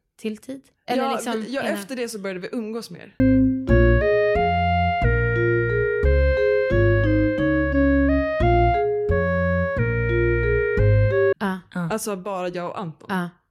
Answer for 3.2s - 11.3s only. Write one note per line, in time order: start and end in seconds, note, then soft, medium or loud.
3.20 3.45 G#1 medium
3.20 3.42 C4 medium
3.20 3.41 C5 medium
3.68 3.94 A#1 medium
3.68 3.88 F4 medium
3.68 4.03 C#5 medium
4.01 4.42 G#4 medium
4.01 4.37 D#5 medium
4.35 4.87 F2 medium
4.35 5.06 F5 medium
5.02 5.79 A#1 medium
5.02 6.04 A#4 medium
5.36 5.56 F4 medium
5.70 6.10 G#4 medium
6.03 6.29 C#2 medium
6.03 6.73 C5 medium
6.37 6.57 G#4 medium
6.70 7.23 G#1 medium
6.70 6.91 F4 medium
6.70 7.08 C#5 medium
7.04 7.24 D#4 medium
7.04 7.40 C5 medium
7.38 8.17 C#2 medium
7.38 7.59 D#4 medium
7.38 7.73 C#5 medium
7.72 8.14 C#4 medium
7.72 8.10 C#5 medium
8.09 8.45 D#5 medium
8.40 8.66 A#1 medium
8.40 8.61 F4 medium
8.40 8.83 F5 medium
8.74 9.16 G#4 medium
9.09 9.61 F2 medium
9.09 9.80 C#5 medium
9.76 10.54 A#1 medium
9.76 10.81 A#4 medium
10.09 10.30 F4 medium
10.43 10.84 G#4 medium
10.77 11.03 G#1 medium
10.77 11.14 C5 medium
11.11 11.31 G4 medium
11.11 11.33 C#5 medium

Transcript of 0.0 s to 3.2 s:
till tid? Eller ja, liksom, ja, efter det så började vi umgås mer.